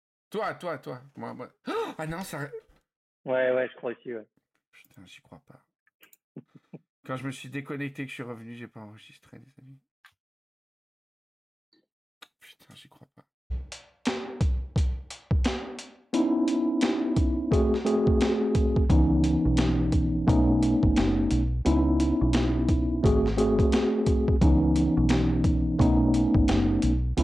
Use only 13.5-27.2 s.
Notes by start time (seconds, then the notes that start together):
13.72 closed hi-hat
14.05 snare, closed hi-hat
14.41 kick, closed hi-hat
14.76 kick, closed hi-hat
15.10 closed hi-hat
15.31 kick
15.44 snare, closed hi-hat
15.79 closed hi-hat
16.13 B3 C#4 D#4 E4, closed hi-hat
16.48 closed hi-hat
16.81 snare, closed hi-hat
17.17 kick, closed hi-hat
17.51 A3 C4 F#4 G#4, kick, closed hi-hat
17.74 snare
17.85 A3 C4 F#4 G#4, closed hi-hat
18.07 kick
18.21 snare, closed hi-hat
18.55 kick, closed hi-hat
18.76 kick
18.90 C#2 E3 B3 C#4 D#4, kick, closed hi-hat
19.24 closed hi-hat
19.45 B1
19.57 snare, closed hi-hat
19.92 kick, closed hi-hat
20.27 B1 A3 B3 C#4 D#4, kick, closed hi-hat
20.63 closed hi-hat
20.83 G#1, kick
20.96 F#1, snare, closed hi-hat
21.31 B1, closed hi-hat
21.65 C#2 B3 C#4 D#4 E4, closed hi-hat
22.00 closed hi-hat
22.21 B1
22.33 snare, closed hi-hat
22.68 kick, closed hi-hat
23.03 G#1 A3 C4 F#4 G#4, kick, closed hi-hat
23.26 snare
23.37 A3 C4 F#4 G#4, closed hi-hat
23.59 kick, closed hi-hat
23.72 snare, closed hi-hat
24.06 kick, closed hi-hat
24.28 kick
24.41 C#2 E3 B3 C#4 D#4, kick, closed hi-hat
24.76 closed hi-hat
24.97 B1
25.09 snare, closed hi-hat
25.44 kick, closed hi-hat
25.79 B1 A3 B3 C#4 D#4, kick, closed hi-hat
26.14 closed hi-hat
26.35 G#1, kick
26.48 F#1, snare, closed hi-hat
26.82 B1, closed hi-hat
27.17 C#2 B3 C#4 D#4 E4, closed hi-hat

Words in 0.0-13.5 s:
Toi, toi, toi. Moi, moi. Oh ah non, ça. Ouais, ouais, je crois aussi, ouais. Putain, j'y crois pas. Quand je me suis déconnecté, que je suis revenu, j'ai pas enregistré, les amis. Putain, j'y crois pas.